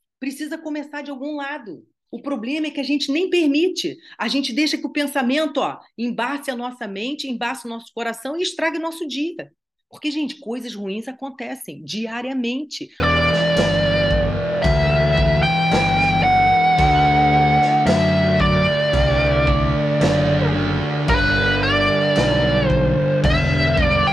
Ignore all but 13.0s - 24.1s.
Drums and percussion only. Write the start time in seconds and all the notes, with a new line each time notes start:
13.33 snare
13.56 snare, crash
14.11 kick
14.64 kick, crash
15.18 kick
15.71 snare, crash
16.01 snare
16.79 kick, crash
17.62 snare
17.86 snare, crash
18.40 kick
18.93 kick, crash
19.47 kick
20.01 snare, crash
21.08 kick, crash
22.16 snare, crash
22.70 kick
23.24 kick, crash
23.77 kick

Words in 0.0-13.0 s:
Precisa começar de algum lado. O problema é que a gente nem permite. A gente deixa que o pensamento, ó, embace a nossa mente, embace o nosso coração e estrague o nosso dia. Porque, gente, coisas ruins acontecem diariamente.